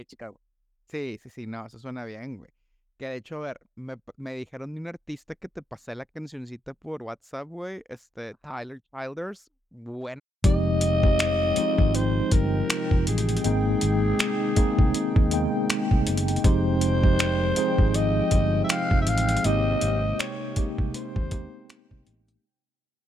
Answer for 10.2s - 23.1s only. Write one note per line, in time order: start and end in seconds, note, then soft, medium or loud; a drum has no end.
10.44 11.53 F1 loud
10.44 19.40 C3 medium
10.44 10.81 F3 medium
10.44 13.41 F3 medium
10.44 10.81 G#3 medium
10.44 13.42 G#3 medium
10.44 10.82 C4 medium
10.44 22.40 D#4 medium
10.44 10.82 D#4 medium
10.44 10.82 G4 loud
10.44 11.97 D#5 loud
10.44 16.41 G5 medium
10.44 kick loud
10.44 closed hi-hat medium
10.81 closed hi-hat medium
11.03 11.40 F3 medium
11.03 11.41 G#3 medium
11.03 11.41 C4 medium
11.03 11.41 D#4 medium
11.03 11.41 G4 medium
11.03 kick loud
11.19 finger snap loud
11.19 closed hi-hat medium
11.56 12.58 F3 medium
11.56 12.58 G#3 medium
11.56 12.58 C4 medium
11.56 12.58 D#4 medium
11.56 12.59 F4 medium
11.56 muted fingered electric bass stroke soft
11.56 closed hi-hat medium
11.78 12.20 G#1 medium
11.78 kick medium
11.95 12.34 C5 medium
11.95 closed hi-hat medium
12.31 12.61 G1 medium
12.31 13.07 A#4 loud
12.31 kick medium
12.31 closed hi-hat medium
12.70 finger snap loud
12.70 closed hi-hat medium
12.91 13.04 F1 medium
12.91 kick medium
13.07 13.36 A1 medium
13.07 13.42 G#4 medium
13.07 closed hi-hat medium
13.18 closed hi-hat medium
13.29 closed hi-hat soft
13.37 closed hi-hat soft
13.44 13.74 G#1 medium
13.44 16.41 D#3 medium
13.44 14.18 G#3 medium
13.44 16.41 G#3 medium
13.44 14.19 A#3 medium
13.44 14.19 C4 medium
13.44 14.19 D#4 medium
13.44 16.03 G#4 loud
13.44 14.19 G5 medium
13.44 closed hi-hat medium
13.81 14.11 G#1 medium
13.81 closed hi-hat medium
14.19 finger snap loud
14.19 closed hi-hat medium
14.56 15.08 G#3 medium
14.56 15.08 A#3 medium
14.56 15.08 C4 medium
14.56 15.09 D#4 medium
14.56 15.09 G#4 loud
14.56 muted fingered electric bass stroke soft
14.56 kick medium
14.56 closed hi-hat medium
14.79 14.91 C2 medium
14.79 kick medium
14.94 closed hi-hat medium
15.16 15.45 D#2 medium
15.16 kick loud
15.31 16.06 G#3 medium
15.31 16.06 A#3 medium
15.31 15.40 B3 medium
15.31 16.07 D#4 medium
15.31 16.07 G5 loud
15.31 closed hi-hat medium
15.39 16.10 C4 medium
15.70 finger snap loud
15.70 closed hi-hat medium
15.91 16.03 C2 medium
15.91 kick medium
16.07 16.36 F#1 medium
16.07 closed hi-hat medium
16.17 closed hi-hat medium
16.28 closed hi-hat soft
16.36 closed hi-hat soft
16.44 17.53 F1 loud
16.44 16.81 F3 medium
16.44 19.41 F3 medium
16.44 22.40 G#3 medium
16.44 16.82 G#3 medium
16.44 16.82 C4 medium
16.44 16.82 D#4 medium
16.44 16.82 G4 loud
16.44 17.97 C5 loud
16.44 22.40 G5 loud
16.44 kick loud
16.44 closed hi-hat medium
16.81 closed hi-hat medium
17.03 17.40 F3 medium
17.03 17.41 G#3 medium
17.03 17.41 C4 medium
17.03 17.41 D#4 medium
17.03 17.41 G4 medium
17.03 kick medium
17.19 finger snap loud
17.19 closed hi-hat medium
17.56 18.58 F3 medium
17.56 18.58 G#3 medium
17.56 18.58 C4 medium
17.56 18.58 D#4 medium
17.56 18.59 G#4 loud
17.56 muted fingered electric bass stroke soft
17.56 closed hi-hat medium
17.78 18.20 G#1 medium
17.78 kick medium
17.94 18.64 D#5 loud
17.94 closed hi-hat medium
18.31 18.61 G1 loud
18.31 kick medium
18.31 closed hi-hat medium
18.64 18.72 E5 medium
18.69 19.01 F5 loud
18.69 finger snap loud
18.69 closed hi-hat medium
18.91 19.07 F1 medium
18.91 kick medium
19.02 19.09 E5 medium
19.07 19.36 A1 medium
19.07 19.47 F5 loud
19.07 closed hi-hat medium
19.18 closed hi-hat medium
19.29 closed hi-hat medium
19.37 closed hi-hat soft
19.44 19.74 G#1 loud
19.44 22.41 C3 medium
19.44 20.18 G#3 medium
19.44 20.19 A#3 medium
19.44 20.19 C4 medium
19.44 20.19 D#4 medium
19.44 22.41 G4 medium
19.44 20.19 G4 loud
19.44 20.21 D#5 loud
19.44 closed hi-hat medium
19.81 20.11 G#1 medium
19.81 closed hi-hat medium
20.19 20.69 C#5 medium
20.19 finger snap loud
20.19 closed hi-hat medium
20.56 21.08 G#3 medium
20.56 21.08 A#3 medium
20.56 21.08 C4 medium
20.56 21.09 D#4 medium
20.56 21.09 G4 medium
20.56 muted fingered electric bass stroke soft
20.56 kick medium
20.56 closed hi-hat medium
20.78 20.91 C2 medium
20.78 kick medium
20.94 22.03 C5 medium
20.94 muted fingered electric bass stroke soft
20.94 closed hi-hat medium
21.16 21.45 D#2 medium
21.16 kick loud
21.31 22.06 G#3 medium
21.31 22.06 A#3 medium
21.31 21.40 B3 medium
21.31 22.07 D#4 medium
21.31 22.07 G4 medium
21.31 kick medium
21.31 closed hi-hat medium
21.39 22.10 C4 medium
21.70 finger snap loud
21.70 closed hi-hat medium
21.91 22.03 C2 medium
21.91 kick medium
22.07 22.36 A1 medium
22.07 closed hi-hat medium
22.28 closed hi-hat medium